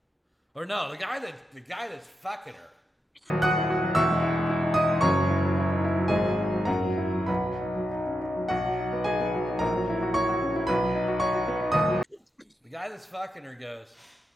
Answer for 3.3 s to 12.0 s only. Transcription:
Already playing: D#1 D#2 F#4 D#5 B5 D#6
3.30 F#3
3.42 F#4 F#5 D#6 F#6
3.58 E4
3.70 F#4
3.83 F#3
3.95 E1 E2 E5 C#6 E6
4.10 G#3
4.22 E4
4.35 G#3
4.50 E4
4.63 D#4
4.74 E4 D#5 D#6
4.89 G#3
5.01 F#1 F#2 C#5 A#5 C#6
5.17 F#3
5.30 E4
5.44 F#3
5.58 E4
5.71 D#4
5.84 E4
5.98 F#3
6.08 G#1 G#2 G#4 D#5 G#5
6.24 F#3
6.38 D#4
6.52 F#3
6.65 F#2 A#4 F#5 A#5
6.83 F#3
6.98 E4
7.13 F#3
7.26 B1 B4 F#5 B5
7.45 F#3
7.61 D#4
7.76 F#3
7.92 D#4
8.07 C#4
8.21 D#4
8.36 F#3
8.48 B1 F#4 F#5
8.65 F#3
8.79 D#4
8.93 B3
9.04 D#4 G#4 G#5
9.21 B3
9.34 F#3
9.48 D#4
9.59 A#1 A#4 A#5
9.75 F#3
9.90 E4
10.03 F#4
10.14 E4 C#5 C#6
10.29 F#4
10.43 C#4
10.56 E4
10.67 B1 B4 B5
10.83 F#3
10.95 D#4
11.08 F#4
11.20 D#4 C#5 C#6
11.34 F#4
11.48 B3
11.61 D#4
11.72 D#1 D#2 D#5 D#6
11.88 F#3

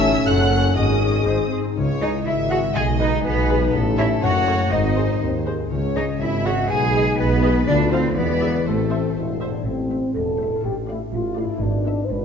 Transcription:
Already playing: A1 A2 C#4 A4 E5 E6
0.10 E4 A4
0.26 F#1 F#2 C#4 A4 F#5 F#6
0.44 C#4
0.60 D#4 A4
0.76 G#1 G#2 C#4 G#4 D#5 D#6
0.93 C#4
1.10 D#4 G#4
1.26 G#1 G#2 C4 G#4 C5
1.43 C4
1.51 G#4
1.60 D#4 G#4
1.76 C#2 C#3 G#3 E4 C#5
1.93 G#3
2.01 D#4 G#4 D#5
2.10 G#4
2.26 G#1 E4 E5
2.43 G#4
2.49 F#4 G#4 F#5
2.59 E4
2.74 B1 B2 D#4 G#4 D#5 G#5
2.92 G#3
2.99 D#4 G#4 B4 D#5
3.08 G#4
3.23 B1 B3 G#4 B4 D#5
3.41 G#4
3.50 G#4 B4
3.58 D#4
3.73 A1 A2 A3 C#4 A4
3.90 A3
3.97 E4 A4 C#5 E5
4.07 C#4 C#5
4.22 F#1 F#2 F#4 C#5 F#5
4.39 A3
4.47 A4 C#5
4.56 C#5
4.71 G#1 G#2 G#3 C4 D#4 C5 D#5
4.88 G#3
4.96 G#4 C5
5.04 G#4
5.20 D#2 C4 C5
5.38 G#4
5.46 G#3 G#4 C5
5.54 C4
5.70 C#2 C#3 G#3 C#4 C#5
5.87 C#4
5.95 D#4 G#4 C#5 D#5
6.03 G#4
6.19 G#1 E4 E5 G#5
6.36 C#5
6.45 F#4 G#4 C#5 F#5
6.52 G#4
6.68 B1 B2 D#4 G#4 B4 G#5
6.85 G#3
6.95 G#4 D#5
7.18 B1 B3 B4 D#5
7.35 G#4
7.43 G#4 D#5
7.50 D#4
7.66 D2 D3 A3 D4 F4 D5
7.83 B3
7.92 C4 A4 C5 F5
8.00 F4 A4
8.16 E1 E2 E3 G#3 B3 E4 B4 D5
8.33 E4
8.41 G#4 E5
8.50 E4 G#4
8.66 A1 A2 A3 C4 A4 C5
8.83 C4
8.90 C5 E5
8.99 A4
9.15 E1 E4 E5
9.33 C5
9.40 D4 C5 E5
9.48 A2 A4
9.53 C4
9.57 E4
9.62 C4 A4
9.66 A1 A2
9.91 A3 C5 E5
10.14 E1 E2 A4
10.39 A3 C5 E5
10.46 A2
10.51 D4
10.55 F4
10.60 A1 G4 A4
10.65 A2
10.89 A3 E4 D5 F5
11.13 A1 A2 F4
11.37 A3 E4 D5 F5
11.44 G#2
11.49 D4
11.53 E4
11.58 D4 B4
11.62 G#1 G#2
11.86 B3 E5
12.04 C5
12.10 G#1 G#2 B4

